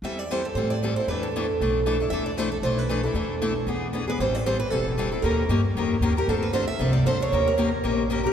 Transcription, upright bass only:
X:1
M:4/4
L:1/8
Q:"Swing" 1/4=231
K:Am
V:1 name="Upright bass" clef=bass
E,,4 A,,4 | E,,4 B,,,4 | E,,4 B,,,4 | E,,4 E,,4 |
A,,,4 E,,,4 | ^D,,2 G,,2 ^E,,2 D,,2 | D,,4 C,,2 D,,2 | ^D,,4 ^A,,,4 |]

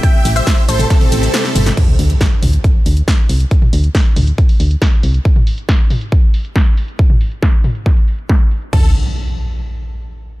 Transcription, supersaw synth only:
X:1
M:4/4
L:1/16
Q:1/4=138
K:Cmix
V:1 name="Supersaw synth"
[eg]3 [ce]3 [Ac]2 [CA]6- [CA] z | z16 | z16 | z16 |
z16 | A2 z12 z2 |]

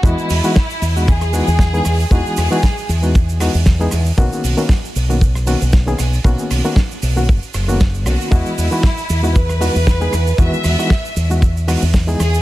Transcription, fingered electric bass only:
X:1
M:4/4
L:1/16
Q:"Swing 16ths" 1/4=116
K:Elyd
V:1 name="Fingered electric bass" clef=bass
E,, z E,, z3 E,,4 z E,,2 z E,, z | E,, z E,, z3 E,,4 z E,,2 z E,, z | B,,, z B,,, z3 B,,,4 z B,,,2 z B,,, z | B,,, z B,,, z3 B,,,2 F,,, z F,,,4 B,,, z |
E,, z E,, z3 E,,4 z E,,2 z E,, z | E,, z E,, z3 E,,4 z E,,2 z E,, z |]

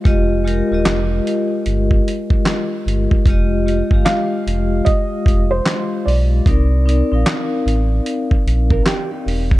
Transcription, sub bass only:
X:1
M:4/4
L:1/16
Q:"Swing 16ths" 1/4=75
K:Cphr
V:1 name="Sub bass" clef=bass
F,,,3 E,,, F,,,2 z2 G,,,2 z4 G,,, z | F,,,3 G,,, z2 F,,,2 z2 F,,,2 z2 =B,,,2 | C,,3 B,,, z2 =A,,,2 z2 B,,,2 z2 =E,,,2 |]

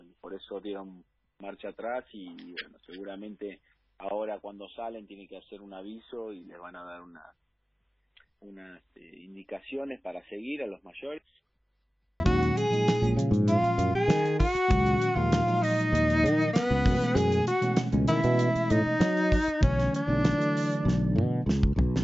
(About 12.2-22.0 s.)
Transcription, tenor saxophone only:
X:1
M:4/4
L:1/16
Q:1/4=98
K:Ebm
V:1 name="Tenor saxophone"
G2 A4 z2 F3 A3 G2- | G3 F3 E6 C4 | A2 G2 z2 _F4 E6 | ^C2 =D8 z6 |]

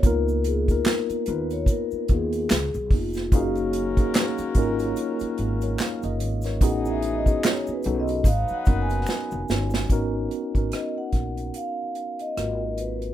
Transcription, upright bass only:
X:1
M:4/4
L:1/16
Q:"Swing 16ths" 1/4=73
K:G#dor
V:1 name="Upright bass" clef=bass
C,,4 z2 D,,2 z2 D,,2 C,, B,,, E,,,2 | F,,,4 z2 G,,,2 z2 G,,,2 z F,,, G,,,2 | =A,,,4 z2 B,,,2 G,,, z F,,,2 z E,,, =G,,,2 | G,,,2 z G,,, z2 A,,,2 z4 G,,,4 |]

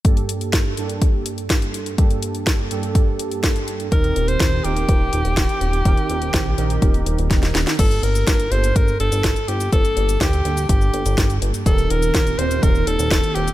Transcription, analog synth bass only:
X:1
M:4/4
L:1/16
Q:1/4=124
K:Gm
V:1 name="Analog synth bass" clef=bass
z16 | z16 | E,,,2 E,,,2 E,,,2 E,,,2 E,,,2 E,,, E,,, E,,, z E,,,2 | E,,, z E,,,2 B,,,2 B,,,2 E,,,2 E,,, E,,, E,,,2 E,,, z |
G,,,2 G,,,2 G,,,2 G,,,2 G,,,2 G,,, G,,, G,,, z G,,,2 | G,,, z G,,,2 D,,2 D,,2 G,,,2 G,,, G,,, G,,,2 G,,, z | E,,,2 E,,,2 E,,,2 E,,,2 E,,,2 E,,, E,,, E,,, z E,,,2 |]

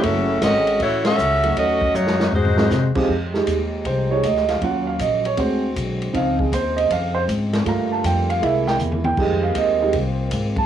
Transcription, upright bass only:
X:1
M:4/4
L:1/8
Q:"Swing" 1/4=158
K:F#dor
V:1 name="Upright bass" clef=bass
F,,,2 G,,,2 A,,,2 C,,2 | D,,2 F,,2 G,,2 ^B,, z | [K:Fm] F,,2 E,,2 C,,2 =D,,2 | E,,2 B,,,2 =D,,2 =B,,,2 |
D,,2 E,,2 F,,2 A,,2 | G,,2 F,,2 C,,2 =E,,2 | F,,2 E,,2 C,,2 A,,,2 |]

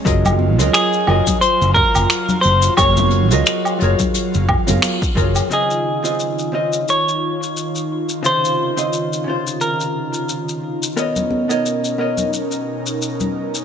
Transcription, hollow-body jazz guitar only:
X:1
M:4/4
L:1/16
Q:"Swing 16ths" 1/4=88
K:Db
V:1 name="Hollow-body jazz guitar"
[G,FABe]3 [G,FABe]3 [G,FABe]2 z8 | [G,FABd]3 [G,FABe]3 [G,FABd]4- [G,FABd] [G,FABf]2 z [G,FABd]2 | [D,CFe]3 [D,CFe]3 [D,CFe]2 z8 | [C,D,Fc]3 [D,CFe]3 [C,D,Fc]8- [C,D,Fc]2 |
[_CBde]3 [CBde]3 [CBde]2 z8 |]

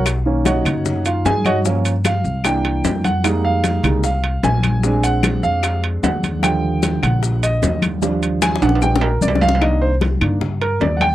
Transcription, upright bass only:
X:1
M:4/4
L:1/8
Q:1/4=151
K:Eb
V:1 name="Upright bass" clef=bass
_C,,3 ^F,,3 G,,2- | G,,3 C,,3 F,,2- | F,,3 C,,3 B,,,2- | B,,,3 F,,3 E,,2- |
E,,3 B,,,3 E,,2- | E,,3 B,,,3 C,,2- | [K:Cm] C,,3 G,,3 E,,2 |]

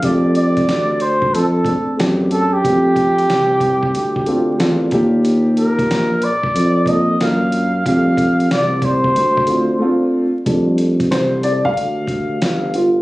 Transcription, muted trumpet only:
X:1
M:4/4
L:1/16
Q:"Swing 16ths" 1/4=92
K:Fmix
V:1 name="Muted trumpet"
d2 d4 c2 A4 z2 A G- | G12- G2 z2 | z2 B4 d4 e2 f4 | f4 d2 c8 z2 |
z16 |]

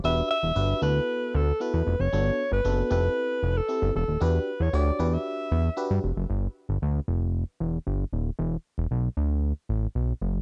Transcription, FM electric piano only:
X:1
M:4/4
L:1/8
Q:1/4=115
K:Em
V:1 name="FM electric piano"
[DFGB] z [DFGB] [B,EFA]2 z [B,EFA] z | [B,DFA] z [B,DFA] [CEGA]2 z [CEGA] z | [DFGB] z [DFG^c] [DFGB]2 z [DFGB] z | z8 |
z8 |]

